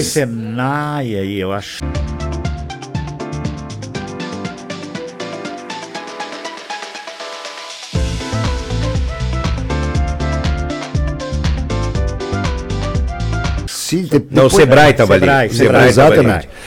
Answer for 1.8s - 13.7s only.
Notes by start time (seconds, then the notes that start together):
Already playing: C3 D3 A3 C4 D4 F4 C5, downlifter, riser
1.82 D4
1.95 D2 D4 D5, kick, snare, closed hi-hat, shaker
2.07 shaker
2.20 D2 E5, muted clean electric guitar stroke, closed hi-hat, shaker
2.32 E4, shaker
2.45 D2 F4 F5, kick, snare, closed hi-hat, shaker
2.57 shaker
2.70 G5, muted clean electric guitar stroke, closed hi-hat, shaker
2.82 G4, shaker
2.95 D3 A5, muted clean electric guitar stroke, kick, snare, closed hi-hat, shaker
3.07 F4, shaker
3.20 A3 C4 D4 E4 F4, closed hi-hat, shaker
3.32 D2, shaker
3.45 D2 D4, kick, snare, closed hi-hat, shaker
3.57 muted clean electric guitar stroke, shaker
3.70 G#1, closed hi-hat, shaker
3.82 C4, shaker
3.95 G1 F3 G3 B3 D4 F4 G4 G5, kick, snare, closed hi-hat, shaker
4.07 shaker
4.20 A5, muted clean electric guitar stroke, snare, open hi-hat, shaker
4.32 G2 A3, shaker
4.45 B3 F5, kick, snare, closed hi-hat, shaker
4.57 shaker
4.70 G1 D5, muted clean electric guitar stroke, snare, open hi-hat, shaker
4.82 D4, shaker
4.95 E4 B4, kick, snare, closed hi-hat, shaker
5.07 muted clean electric guitar stroke, shaker
5.20 A1 G3 B3 D4 F4 D5, snare, open hi-hat, shaker
5.33 E4, shaker
5.45 G1 D4 F5, kick, snare, closed hi-hat, shaker
5.57 shaker
5.70 A1 A5, muted clean electric guitar stroke, snare, open hi-hat, shaker
5.82 E4, shaker
5.95 G#1 D3 G#3 B3 D4 E4 G#5, kick, snare, closed hi-hat, shaker
6.07 snare, shaker
6.20 G#1 G#5, muted clean electric guitar stroke, snare, open hi-hat, shaker
6.32 D4, snare, shaker
6.45 G#1 E4 B5, kick, snare, closed hi-hat, shaker
6.57 snare, shaker
6.70 G#5, muted clean electric guitar stroke, snare, open hi-hat, shaker
6.82 G4, snare, shaker
6.95 G#2 G#5, muted clean electric guitar stroke, kick, snare, closed hi-hat, shaker
7.07 E4, snare, shaker
7.20 G#3 B3 D4 E4, snare, open hi-hat, shaker
7.32 G#1, snare, shaker
7.45 B1 D4, snare, closed hi-hat, shaker
7.57 muted clean electric guitar stroke, snare, shaker
7.70 A#1, open hi-hat, shaker
7.82 B3, shaker
7.95 A1 C3 A3 B3 C4 E4 A4 B4 C5, kick, closed hi-hat, crash, downlifter, shaker
8.07 shaker
8.20 B3 C4 E4 A4 B4, muted clean electric guitar stroke, open hi-hat, shaker
8.32 A2 C4 E5, shaker
8.45 B4, kick, snare, clap, closed hi-hat, shaker
8.57 shaker
8.70 A1 B3, open hi-hat, shaker
8.82 D4 C5, clap, shaker
8.95 C4, kick, closed hi-hat, shaker
9.07 E5, muted clean electric guitar stroke, shaker
9.20 B1, open hi-hat, shaker
9.33 E4 E5, shaker
9.45 A1, kick, snare, clap, closed hi-hat, shaker
9.57 C4, shaker
9.70 D2 D3 C4 D4 F4 A4 C5, muted clean electric guitar stroke, open hi-hat, shaker
9.82 C4, shaker
9.95 D2 D4 F5, kick, closed hi-hat, shaker
10.07 shaker
10.19 D2 C4 D4 F4 A4 C5 E5, muted clean electric guitar stroke, open hi-hat, shaker
10.32 E4, shaker
10.45 D2 F5, muted clean electric guitar stroke, kick, snare, clap, closed hi-hat, shaker
10.58 shaker
10.70 D4 E5, open hi-hat, shaker
10.82 F4, clap, shaker
10.95 D3 D5, muted clean electric guitar stroke, kick, closed hi-hat, shaker
11.07 E4, shaker
11.19 D4 C5, open hi-hat, shaker
11.32 D2, shaker
11.45 D2, muted clean electric guitar stroke, kick, snare, clap, closed hi-hat, shaker
11.57 C4, shaker
11.69 G#1 A3 C4 D4 F4 A4 C5, open hi-hat, shaker
11.82 shaker
11.94 G1 F3 G3 B3 D4 F4 G4 B4 D5, kick, closed hi-hat, shaker
12.07 shaker
12.20 B3 D4 F4 G4 B4, muted clean electric guitar stroke, open hi-hat, shaker
12.32 G2 B3 F5, shaker
12.45 B4, kick, snare, clap, closed hi-hat, shaker
12.57 shaker
12.70 G1 A3, open hi-hat, shaker
12.82 D4 D5, clap, shaker
12.95 B3, kick, closed hi-hat, shaker
13.07 F5, muted clean electric guitar stroke, shaker
13.20 A1, open hi-hat, shaker
13.33 E4 F5, shaker
13.45 G1, kick, snare, clap, closed hi-hat, shaker
13.57 D4, shaker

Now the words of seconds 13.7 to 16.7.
Sim, de- Não, o depois- Sebrae estava ali. Sebrae, Sebrae. Exatamente.